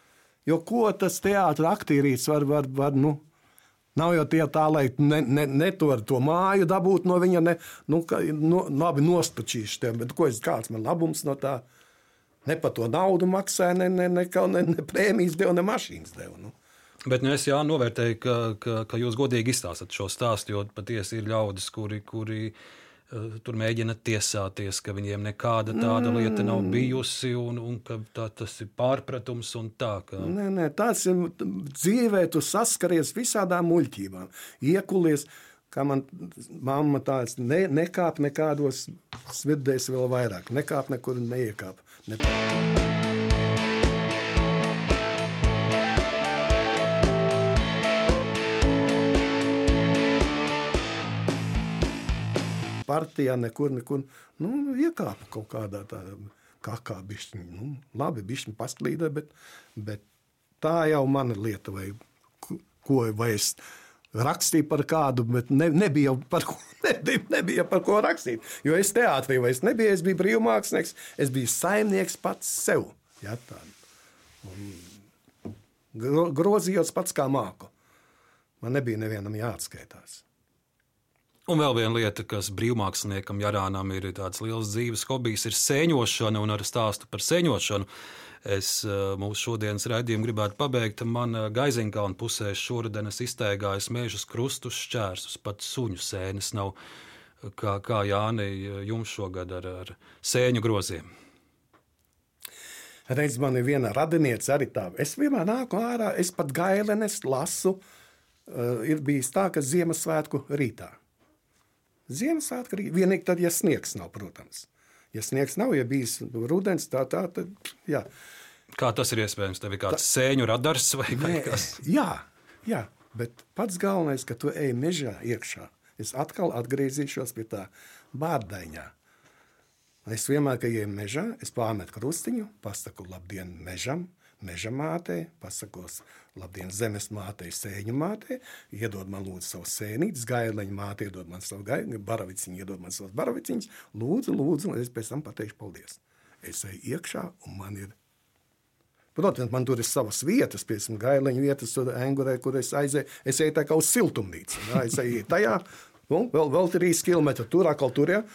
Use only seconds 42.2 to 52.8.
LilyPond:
<<
  \new Staff \with { instrumentName = "Transistor combo organ" } { \time 4/4 \key a \mixolydian \tempo 4 = 113 a8 a2. r8 | r2 r8 e''16 g''16 e''16 e''16 g''16 e''16 | e''16 g''16 e''8 <g' e''>4 r8 e''8 <b' c''>16 a'8. | <cis' a'>2. r4 |
r1 | }
  \new Staff \with { instrumentName = "Transistor combo organ" } { \time 4/4 \key a \mixolydian <e' a' cis''>8 r8 <e' a' e''>8 r8 <e' a' cis''>8 r8 <e' a' cis''>8 r8 | <e' a' cis''>8 r8 <e' a' e''>8 r8 <e' a' cis''>8 r8 <d' a' d''>8 <d' a' d''>8 | <e' a' cis''>8 r8 <e' a' cis''>8 r8 <e' a' cis''>8 r8 <e' a' cis''>8 r8 | <e' a' b'>8 r8 <e' a' cis''>8 r8 <e' a' cis''>8 r8 <d' a' d''>8 <d' a' d''>8 |
r1 | }
  \new Staff \with { instrumentName = "Distorted electric guitar" } { \clef bass \time 4/4 \key a \mixolydian <a, e a>8 <a, e>8 <a, e>8 <a, e>8 <a, e>8 <a, e a>8 <a, e>8 <a, e a>8 | <a, e>8 <a, e>8 <a, e a>8 <a, e>8 <a, e>8 <a, e a>8 <d a d'>8 <d a d'>8 | <a, e a>8 <a, e>8 <a, e>8 <a, e>8 <a, e>8 <a, e a>8 <a, e>8 <a, e a>8 | <a, e>8 <a, e>8 <a, e a>8 <a, e>8 <a, e>8 <a, e a>8 <d a d'>8 <d a d'>8 |
<a, e a>8 <a, e>8 <a, e>8 <a, e>8 <a, e>8 <a, e>8 <a, e>8 <a, e>8 | }
  \new DrumStaff \with { instrumentName = "Drums" } \drummode { \time 4/4 <cymc bd>8 cymr8 <bd cymr sn>8 cymr8 <bd cymr>8 cymr8 <bd cymr sn>8 cymr8 | <bd cymr>8 cymr8 <bd cymr sn>8 cymr8 <bd cymr>8 cymr8 <bd cymr sn>8 cymr8 | <bd cymr>8 cymr8 <bd cymr sn>8 cymr8 <bd cymr>8 cymr8 <bd cymr sn>8 cymr8 | <bd cymr>8 cymr8 <bd cymr sn>8 cymr8 <bd cymr>8 cymr8 <bd cymr sn>8 cymr8 |
<cymc bd sn>4 <hho sn>8 bd8 <hho bd sn>8 bd8 <hho sn>4 | }
>>